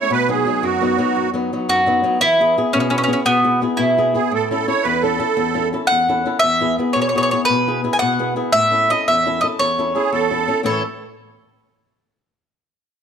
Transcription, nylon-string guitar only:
0.10 B2
0.28 F#3 B3 D#4
0.47 F#3 B3 D#4
0.63 F#2
0.81 F#3 B3 D#4
0.98 F#3 B3 D#4
1.16 F#2
1.34 F#3 B3 D#4
1.53 F#3 B3 D#4
1.69 F#2
1.86 F#3 B3 D#4
2.03 F#3 B3 D#4
2.21 E3
2.40 B3 E4 G#4
2.58 B3 E4 G#4
2.75 B2
2.91 B3 E4 G#4
3.08 B3 E4 G#4
3.25 B2
3.44 B3 E4 G#4
3.62 B3 E4 G#4
3.79 B2
3.97 B3 E4 G#4
4.14 B3 E4 G#4
4.31 A2
4.51 C#4 E4 A4
4.68 C#4 E4 A4
4.85 E2
5.03 C#4 E4 A4
5.19 C#4 E4 A4
5.37 E2
5.54 C#4 E4 A4
5.73 C#4 E4 A4
5.91 E2
6.08 C#4 E4 A4
6.26 C#4 E4 A4
6.43 E2
6.61 B3 E4 G#4
6.79 B3 E4 G#4
6.96 B2
7.15 B3 E4 G#4
7.33 B3 E4 G#4
7.50 B2
7.67 B3 E4 G#4
7.84 B3 E4 G#4
8.02 B2
8.19 B3 E4 G#4
8.36 B3 E4 G#4
8.53 A2
8.71 C#4 E4 A4
8.90 C#4 E4 A4
9.08 E2
9.26 C#4 E4 A4
9.43 C#4 E4 A4
9.60 E2
9.78 C#4 E4 A4
9.95 C#4 E4 A4
10.12 E2
10.31 C#4 E4 A4
10.48 C#4 E4 A4
10.63 A2 E3 A3 C#4 E4

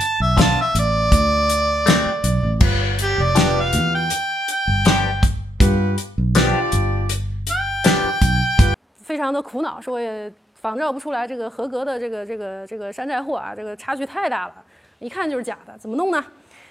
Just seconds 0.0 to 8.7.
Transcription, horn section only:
2.59 B3 F4 G4 B4
3.35 B3 F4 G4 B4
5.60 B3 F4 G4 B4
6.37 D4 F4 G4 D5
8.57 B3 F4 G4 B4

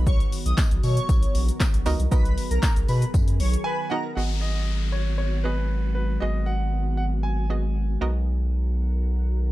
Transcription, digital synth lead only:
0.07 C#5
0.46 D#5
0.84 C#5
2.12 B4
2.51 A#4
2.89 B4
3.40 C#5
3.65 B4
3.91 A#4

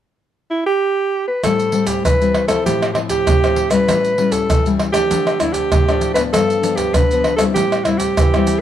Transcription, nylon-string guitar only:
1.43 A2 G3 C4 E4
1.73 G3 C4 E4
2.04 E3
2.21 G3 C4 E4
2.49 F3 C4 E4
2.66 A2
2.96 F3 C4 E4
3.27 A2
3.43 F3 C4 E4
3.71 G3 C#4 E4
3.89 A2
4.18 G3 C#4 E4
4.50 E3
4.66 G3 C#4 E4
4.93 F3 A3 D4
5.11 D3
5.41 F3 A3 D4
5.73 A2
5.88 F3 A3 D4
6.15 F3 B3 D4
6.33 G2
6.63 F3 B3 D4
6.94 D3
7.11 F3 B3 D4
7.39 G3 C4 E4
7.57 A2
7.87 G3 C4 E4
8.19 E3
8.35 G3 C4 E4

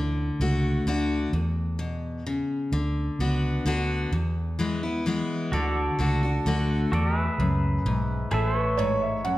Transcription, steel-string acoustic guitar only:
Already playing: D3
0.41 A3 D4 F#4
0.87 D3 A3 D4 F#4
1.33 E2
1.79 B2
2.26 C#3
2.73 D3
3.20 B3 D4 F#4
3.66 D3 B3 D4 F#4
4.12 E2
4.59 E3 G#3 B3 E4
4.83 B3 E4
5.06 E3 G#3 B3 E4
5.53 D3
5.99 D3 A3 D4 F#4
6.23 D4 F#4
6.46 D3 A3 D4 F#4
6.93 E2
7.40 F#2
7.86 G#2
8.31 A2
8.79 G#2
9.25 F#2

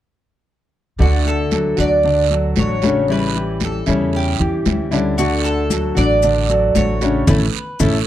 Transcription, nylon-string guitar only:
0.98 D3 A3 D4 F#4
1.77 A3 D4 F#4
2.56 D3 A3 D4 F#4
2.82 A3 D4 F#4
3.08 E3 G3 C#4 E4
3.86 G3 C#4 E4
4.65 E3 G3 C#4 E4
4.91 G3 C#4 E4
5.17 D3 A3 D4 F#4
5.95 A3 D4 F#4
6.74 D3 A3 D4 F#4
7.01 A3 D4 F#4
7.28 A3 C#4 E4
7.80 A3 C#4 E4

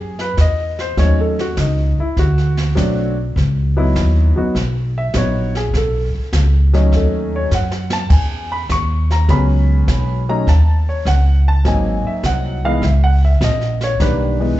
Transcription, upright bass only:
Already playing: F#2
0.37 E2
0.97 D#2
1.57 C#2
1.99 muted upright bass stroke
2.17 D2
2.77 B1
3.36 C#2
3.96 D#2
4.38 muted upright bass stroke
4.55 B1
5.14 A#1
5.74 B1
6.15 muted upright bass stroke
6.33 C#2
6.92 D#2
7.51 F#2
8.10 E2
8.69 D#2
9.28 C#2
9.88 B1
10.47 D#2
11.05 C#2
11.64 G#1
12.04 muted upright bass stroke
12.23 C2
12.82 C#2
13.41 A#1
14.00 B1

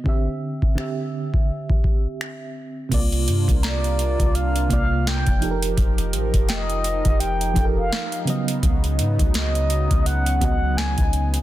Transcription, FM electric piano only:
0.04 D3 C4 G4
0.09 E5
0.75 D3 C4 G4
0.80 E5
2.89 C3 A#3 F4
2.94 D5
4.68 C3 A#3 F4
4.73 D5
5.40 F3 D#4 G4
5.45 A4
5.51 A#4
7.54 F3 D#4 G4
7.58 A4
7.65 A#4
8.25 C#3 F#3 B3
8.30 D#5
10.40 C#3 B3 F#4
10.45 D#5

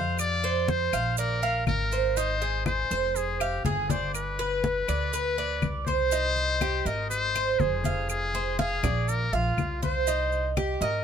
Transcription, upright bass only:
Already playing: F2
0.93 A#1
1.67 G#1
2.91 F1
3.65 G1
4.88 D2
5.62 C2
6.85 G#1
7.60 F1
8.83 A#1
9.33 A#1
9.57 C2
10.81 G#1

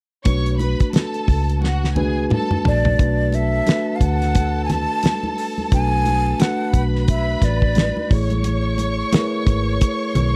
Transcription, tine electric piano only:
0.25 A3 D4 F#4 B4
1.96 A3 D4 F#4 B4
2.98 A3 D4 F#4 B4
3.66 A3 D4 F#4 B4
5.72 A3 D4 F#4 B4
6.40 A3 D4 F#4 B4
8.11 A3 E4 G#4 C#5
9.13 A3 E4 G#4 A#4
9.20 B4

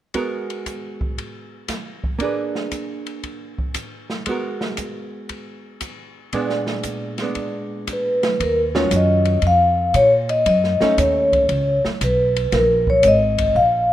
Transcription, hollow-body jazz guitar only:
0.15 G#3 B3 F#4 A#4
2.19 A#3 D4 G#4
2.24 B4
4.27 G#3 B3 F#4
4.31 A#4
6.33 A#2 G#3 B3 D4
7.20 G#3 B3 D4
8.75 D#3 F#3 C#4 F4
10.82 A3 C#4 D#4

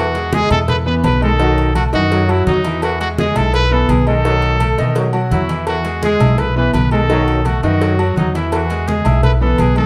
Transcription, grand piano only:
0.15 G#3 G#4 G#5
0.50 E4 E5 E6
0.86 B3 B4 B5
1.21 D#3 D#4 D#5
1.40 D#3 D#4 D#5
1.75 A3 A4 A5
1.93 D#3 D#4 D#5
2.28 F#3 F#4 F#5
2.64 E3 E4 E5
3.00 G#3 G#4 G#5
3.36 E4 E5 E6
3.71 B3 B4 B5
4.06 D#3 D#4 D#5
4.25 D#3 D#4 D#5
4.61 A3 A4 A5
4.78 D#3 D#4 D#5
5.14 F#3 F#4 F#5
5.49 E3 E4 E5
5.84 G#3 G#4 G#5
6.20 E4 E5 E6
6.56 B3 B4 B5
6.91 D#3 D#4 D#5
7.10 D#3 D#4 D#5
7.45 A3 A4 A5
7.63 D#3 D#4 D#5
7.99 F#3 F#4 F#5
8.35 E3 E4 E5
8.71 G#3 G#4 G#5
9.06 E4 E5 E6
9.41 B3 B4 B5
9.77 D#3 D#4 D#5

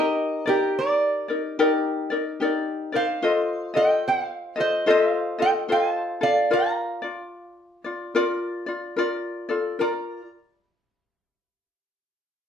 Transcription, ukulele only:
Already playing: D#4 G4 A#4
0.46 D#4 A#4 D5
1.28 D#4 A#4 D5
1.59 D#4 G4 A#4 D5
2.10 D#4 A#4 D5
2.40 D#4 G4 A#4 D5
2.92 D#4 A#4 D5
3.22 F4 A4 C5 D#5
3.74 F4 A4 D#5
4.56 F4 A4 D#5
4.86 F4 A4 C5 D#5
5.39 F4 A4 D#5
5.69 F4 A4 C5 D#5
6.21 F4 A4
6.51 F4 A#4 D5
7.02 F4 D5
7.84 F4 D5
8.15 F4 A#4 D5
8.66 F4 D5
8.96 F4 A#4 D5
9.49 F4 A4 D5
9.79 F4 A#4 D5

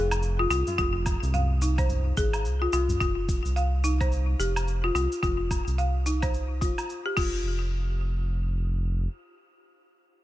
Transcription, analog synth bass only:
Already playing: F1
0.50 C2
0.79 F1
1.23 C2
2.18 G#1
2.45 C2
2.73 C2
3.01 F1
3.45 C2
4.39 F1
4.95 C2
5.23 F1
5.67 C2
6.62 F1
7.17 F1

